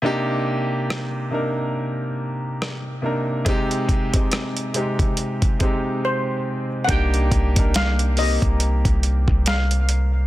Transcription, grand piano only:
X:1
M:4/4
L:1/16
Q:"Swing 16ths" 1/4=70
K:Cm
V:1 name="Grand piano"
[C,B,DEG]4- [C,B,DEG] z [C,B,DEB]6 z2 [C,B,DEB]2 | [C,A,CEG]2 z [C,A,CEG]2 z [C,A,CEG]3 z [C,A,CEG]4- [C,A,CEG] z | [B,DEG]2 z [B,DEB]2 z [B,CEG]6 z4 |]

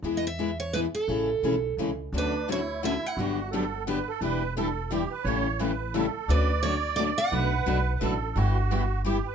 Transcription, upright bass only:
X:1
M:3/4
L:1/8
Q:"Swing" 1/4=173
K:A
V:1 name="Upright bass" clef=bass
E,,6 | A,,,2 B,,,2 C,,2 | [K:D] D,,6 | G,,,6 |
E,,,6 | A,,,6 | D,,6 | B,,,2 B,,,2 A,,,2 |
G,,,6 |]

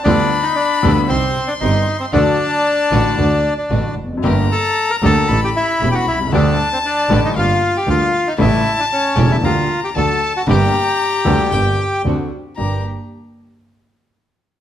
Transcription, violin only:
X:1
M:4/4
L:1/8
Q:1/4=115
K:Gm
V:1 name="Violin"
=b4 c'4 | a6- a z | b4 =b4 | a4 f4 |
a4 b2 a2 | b4 g2 z2 | b z6 z |]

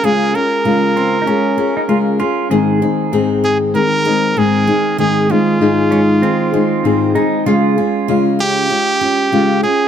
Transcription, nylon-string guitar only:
X:1
M:4/4
L:1/8
Q:"Swing 16ths" 1/4=97
K:Ab
V:1 name="Nylon-string guitar"
[D,A,DFA] [DFA] [D,A,DFA]2 [A,DFA] [DFA] [D,A,DFA] [DFA] | [A,,E,A,CEA] [A,CEA] [A,,E,A,CEA]2 [A,CEA] [A,CEA] [A,,E,A,CEA] [A,CEA] | [A,,E,A,CEA] [A,CEA] [A,,E,A,EA]2 [A,CEA] [A,CEA] [A,,E,A,CEA] [A,CEA] | [D,A,DFA] [DFA] [D,A,DF]2 [A,DF] [DF] [D,A,DF] [DFA] |]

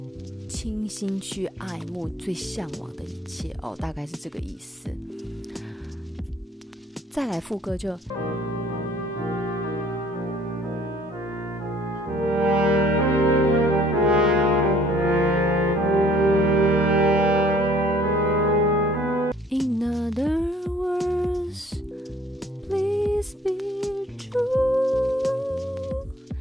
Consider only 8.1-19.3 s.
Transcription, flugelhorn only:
X:1
M:4/4
L:1/16
Q:1/4=65
K:Eb
V:1 name="Flugelhorn"
E2 E2 F2 E2 D2 E2 F2 A2 | G4 c2 B G A3 G F4 | G8- G2 A4 _c2 |]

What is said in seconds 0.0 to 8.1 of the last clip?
倾心去爱慕、最向往的一切。哦，大概是这个意思。再来副歌就